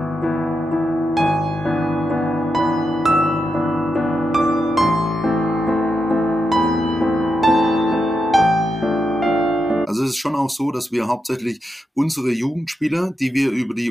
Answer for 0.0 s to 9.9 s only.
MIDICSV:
0, 0, Header, 1, 2, 480
1, 0, Start_track
1, 0, Key_signature, 0, "minor"
1, 0, Tempo, 955414
1, 609, Time_signature, 4, 2, 24, 8
1, 609, Tempo, 899550
1, 1089, Tempo, 975610
1, 1569, Tempo, 869565
1, 3489, Tempo, 894188
1, 5260, End_track
2, 0, Start_track
2, 0, Title_t, "Grand piano"
2, 0, Program_c, 0, 0
2, 0, Control_c, 0, 64, 127
2, 0, Note_on_c, 0, 32, 74
2, 0, Note_on_c, 0, 52, 57
2, 0, Note_on_c, 0, 59, 54
2, 0, Note_on_c, 0, 64, 63
2, 0, Note_on_c, 0, 71, 99
2, 102, Note_off_c, 0, 52, 0
2, 103, Note_off_c, 0, 59, 0
2, 105, Note_off_c, 0, 64, 0
2, 112, Note_on_c, 0, 52, 68
2, 116, Note_on_c, 0, 59, 62
2, 118, Note_on_c, 0, 64, 69
2, 337, Note_off_c, 0, 52, 0
2, 340, Note_off_c, 0, 59, 0
2, 341, Note_off_c, 0, 64, 0
2, 358, Note_on_c, 0, 59, 56
2, 362, Note_on_c, 0, 52, 54
2, 365, Note_on_c, 0, 64, 62
2, 587, Note_on_c, 0, 80, 118
2, 588, Note_off_c, 0, 59, 0
2, 590, Note_off_c, 0, 52, 0
2, 591, Note_off_c, 0, 64, 0
2, 600, Note_off_c, 0, 32, 0
2, 600, Note_on_c, 0, 32, 75
2, 603, Note_off_c, 0, 71, 0
2, 620, Control_c, 0, 64, 0
2, 711, Control_c, 0, 64, 127
2, 840, Note_off_c, 0, 32, 0
2, 843, Note_on_c, 0, 62, 66
2, 844, Note_on_c, 0, 52, 66
2, 845, Note_on_c, 0, 59, 63
2, 1064, Note_off_c, 0, 52, 0
2, 1064, Note_off_c, 0, 62, 0
2, 1065, Note_off_c, 0, 59, 0
2, 1082, Note_on_c, 0, 52, 66
2, 1084, Note_on_c, 0, 62, 66
2, 1086, Note_on_c, 0, 59, 66
2, 1303, Note_on_c, 0, 83, 111
2, 1304, Note_off_c, 0, 52, 0
2, 1305, Note_off_c, 0, 62, 0
2, 1306, Note_off_c, 0, 59, 0
2, 1316, Note_off_c, 0, 80, 0
2, 1320, Note_on_c, 0, 52, 60
2, 1324, Note_on_c, 0, 59, 63
2, 1326, Note_on_c, 0, 62, 63
2, 1546, Note_off_c, 0, 52, 0
2, 1548, Note_off_c, 0, 59, 0
2, 1549, Note_off_c, 0, 62, 0
2, 1553, Note_on_c, 0, 88, 126
2, 1557, Note_off_c, 0, 83, 0
2, 1567, Note_on_c, 0, 32, 70
2, 1808, Note_off_c, 0, 32, 0
2, 1819, Note_on_c, 0, 52, 56
2, 1820, Note_on_c, 0, 59, 53
2, 1821, Note_on_c, 0, 62, 64
2, 2029, Note_off_c, 0, 52, 0
2, 2030, Note_off_c, 0, 59, 0
2, 2031, Note_off_c, 0, 62, 0
2, 2046, Note_on_c, 0, 52, 69
2, 2048, Note_on_c, 0, 62, 71
2, 2049, Note_on_c, 0, 59, 64
2, 2261, Note_off_c, 0, 52, 0
2, 2262, Note_off_c, 0, 62, 0
2, 2263, Note_off_c, 0, 59, 0
2, 2263, Note_on_c, 0, 86, 110
2, 2276, Note_off_c, 0, 88, 0
2, 2280, Note_on_c, 0, 52, 61
2, 2283, Note_on_c, 0, 59, 55
2, 2284, Note_on_c, 0, 62, 73
2, 2499, Note_off_c, 0, 52, 0
2, 2499, Note_on_c, 0, 84, 127
2, 2501, Note_off_c, 0, 59, 0
2, 2502, Note_off_c, 0, 62, 0
2, 2513, Note_off_c, 0, 86, 0
2, 2517, Note_on_c, 0, 33, 79
2, 2533, Control_c, 0, 64, 0
2, 2629, Control_c, 0, 64, 127
2, 2754, Note_off_c, 0, 33, 0
2, 2756, Note_on_c, 0, 57, 65
2, 2756, Note_on_c, 0, 60, 71
2, 2757, Note_on_c, 0, 52, 63
2, 2979, Note_off_c, 0, 57, 0
2, 2979, Note_off_c, 0, 60, 0
2, 2980, Note_off_c, 0, 52, 0
2, 2995, Note_on_c, 0, 52, 63
2, 2996, Note_on_c, 0, 57, 65
2, 3001, Note_on_c, 0, 60, 69
2, 3219, Note_off_c, 0, 52, 0
2, 3220, Note_off_c, 0, 57, 0
2, 3222, Note_off_c, 0, 60, 0
2, 3232, Note_on_c, 0, 52, 65
2, 3236, Note_on_c, 0, 57, 61
2, 3236, Note_on_c, 0, 60, 67
2, 3460, Note_off_c, 0, 52, 0
2, 3462, Note_off_c, 0, 57, 0
2, 3462, Note_off_c, 0, 60, 0
2, 3462, Note_on_c, 0, 83, 119
2, 3477, Note_off_c, 0, 84, 0
2, 3484, Note_on_c, 0, 40, 70
2, 3720, Note_off_c, 0, 40, 0
2, 3726, Note_on_c, 0, 52, 59
2, 3728, Note_on_c, 0, 57, 60
2, 3731, Note_on_c, 0, 60, 66
2, 3947, Note_off_c, 0, 52, 0
2, 3948, Note_off_c, 0, 57, 0
2, 3950, Note_off_c, 0, 60, 0
2, 3954, Note_on_c, 0, 81, 126
2, 3957, Note_off_c, 0, 83, 0
2, 3976, Note_on_c, 0, 52, 68
2, 3976, Note_on_c, 0, 57, 67
2, 3978, Note_on_c, 0, 60, 76
2, 4193, Note_off_c, 0, 52, 0
2, 4193, Note_off_c, 0, 57, 0
2, 4194, Note_off_c, 0, 60, 0
2, 4214, Note_on_c, 0, 52, 58
2, 4216, Note_on_c, 0, 57, 62
2, 4221, Note_on_c, 0, 60, 63
2, 4436, Note_off_c, 0, 52, 0
2, 4437, Note_off_c, 0, 57, 0
2, 4440, Note_off_c, 0, 60, 0
2, 4440, Note_on_c, 0, 79, 124
2, 4448, Note_off_c, 0, 81, 0
2, 4460, Note_on_c, 0, 33, 71
2, 4464, Control_c, 0, 64, 0
2, 4546, Control_c, 0, 64, 127
2, 4693, Note_off_c, 0, 33, 0
2, 4700, Note_on_c, 0, 57, 59
2, 4701, Note_on_c, 0, 62, 68
2, 4702, Note_on_c, 0, 53, 64
2, 4914, Note_off_c, 0, 57, 0
2, 4915, Note_off_c, 0, 53, 0
2, 4915, Note_off_c, 0, 62, 0
2, 4915, Note_on_c, 0, 77, 80
2, 4926, Note_off_c, 0, 79, 0
2, 4934, Note_on_c, 0, 53, 53
2, 4935, Note_on_c, 0, 57, 60
2, 4936, Note_on_c, 0, 62, 62
2, 5149, Note_off_c, 0, 53, 0
2, 5149, Note_off_c, 0, 57, 0
2, 5150, Note_off_c, 0, 62, 0
2, 5171, Note_on_c, 0, 53, 57
2, 5172, Note_on_c, 0, 57, 54
2, 5172, Note_on_c, 0, 62, 67
2, 5260, Note_off_c, 0, 53, 0
2, 5260, Note_off_c, 0, 57, 0
2, 5260, Note_off_c, 0, 62, 0
2, 5260, Note_off_c, 0, 77, 0
2, 5260, End_track
0, 0, End_of_file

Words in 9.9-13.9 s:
Also es ist schon auch so, dass wir hauptsächlich unsere Jugendspieler, die wir über die